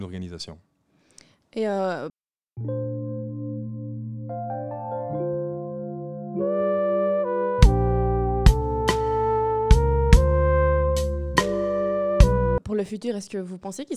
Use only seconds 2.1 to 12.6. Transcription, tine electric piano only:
2.57 5.06 A#2 medium
2.57 5.08 A3 soft
2.65 5.10 D4 medium
2.65 3.88 C5 medium
4.29 4.49 C5 soft
4.29 4.49 F5 soft
4.50 4.70 D5 soft
4.50 4.70 G5 medium
4.71 4.91 D5 soft
4.71 4.91 A5 medium
4.91 5.14 C5 soft
4.91 5.31 F5 soft
5.09 6.36 D3 medium
5.09 6.37 G#3 medium
5.09 5.19 D#4 soft
5.15 6.39 C5 medium
5.20 6.35 F4 medium
6.34 7.61 G3 medium
6.34 7.62 F4 medium
6.34 7.63 G#4 medium
6.41 7.64 B4 medium
7.58 10.06 A#2 soft
7.62 10.08 A#3 soft
7.62 10.10 D4 soft
7.69 10.12 C5 medium
10.10 11.36 D3 medium
10.10 11.37 G#3 soft
10.14 11.35 F4 soft
10.14 11.39 C5 medium
11.35 12.58 G3 soft
11.35 12.58 F4 soft
11.35 12.58 G#4 soft
11.40 12.58 B4 medium

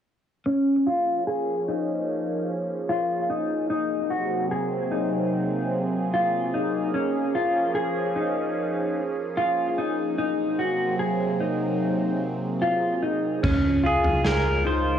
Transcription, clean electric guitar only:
0.46 0.87 C#4 medium
0.87 1.27 F4 medium
1.27 1.68 G#4 medium
1.68 2.49 D#4 medium
2.89 3.30 F4 medium
3.30 3.69 D#4 medium
3.70 4.11 D#4 medium
4.10 4.51 F#4 medium
4.51 4.92 G#4 medium
4.91 5.73 D#4 medium
6.14 6.54 F4 medium
6.54 6.94 D#4 medium
6.94 7.35 C#4 medium
7.35 7.75 F4 medium
7.75 8.16 G#4 medium
8.16 8.97 D#4 medium
9.37 9.78 F4 medium
9.78 10.17 D#4 medium
10.18 10.59 D#4 medium
10.59 10.99 F#4 medium
10.99 11.40 G#4 medium
11.40 12.22 D#4 medium
12.62 13.03 F4 medium
13.03 13.43 D#4 medium
13.43 13.84 C#4 medium
13.83 14.24 F4 medium
14.24 14.65 G#4 medium
14.65 14.99 D#4 medium

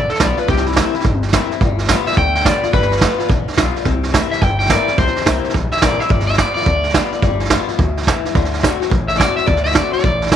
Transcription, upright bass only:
0.09 muted upright bass stroke medium
0.20 0.35 B1 medium
0.38 muted upright bass stroke medium
0.48 0.80 C2 loud
0.94 muted upright bass stroke medium
1.04 1.37 G1 medium
1.50 muted upright bass stroke medium
1.61 1.93 G1 loud
2.06 muted upright bass stroke medium
2.17 2.49 D2 medium
2.63 muted upright bass stroke medium
2.73 3.05 G1 medium
3.20 muted upright bass stroke medium
3.30 3.45 A1 medium
3.48 muted upright bass stroke medium
3.57 3.72 B1 medium
3.76 muted upright bass stroke medium
3.85 4.17 C2 medium
4.32 muted upright bass stroke medium
4.42 4.74 G1 medium
4.88 muted upright bass stroke medium
4.98 5.10 C2 loud
5.15 muted upright bass stroke medium
5.26 5.41 C2 medium
5.54 5.69 A#1 medium
5.72 muted upright bass stroke medium
5.82 5.97 A1 medium
6.00 muted upright bass stroke medium
6.10 6.42 G1 loud
6.55 muted upright bass stroke medium
6.66 6.98 D2 medium
7.12 muted upright bass stroke medium
7.22 7.55 G1 loud
7.67 muted upright bass stroke medium
7.79 8.11 D2 medium
8.24 muted upright bass stroke medium
8.35 8.67 D2 loud
8.80 muted upright bass stroke medium
8.91 9.23 A1 medium
9.37 muted upright bass stroke medium
9.47 9.79 D2 loud
9.93 muted upright bass stroke medium
10.04 10.35 A1 medium

